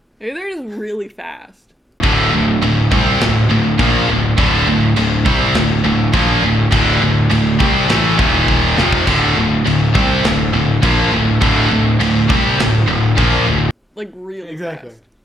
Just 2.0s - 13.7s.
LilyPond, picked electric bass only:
\new Staff \with { instrumentName = "Picked electric bass" } { \clef bass \time 4/4 \key d \phrygian \tempo 4 = 102 d,,8 d,,8 d,,8 c,8 d,,8 d,,8 bes,,8 d,,8 | d,,8 d,,8 d,,8 c,8 d,,8 d,,8 bes,,8 d,,8 | d,,8 d,,8 d,,8 c,8 a,,8 ees,,4 f,,8 | d,,8 d,,8 d,,8 c,8 d,,8 d,,8 bes,,8 d,,8 |
d,,8 d,,8 d,,8 c,8 d,,8 d,,8 bes,,8 d,,8 | }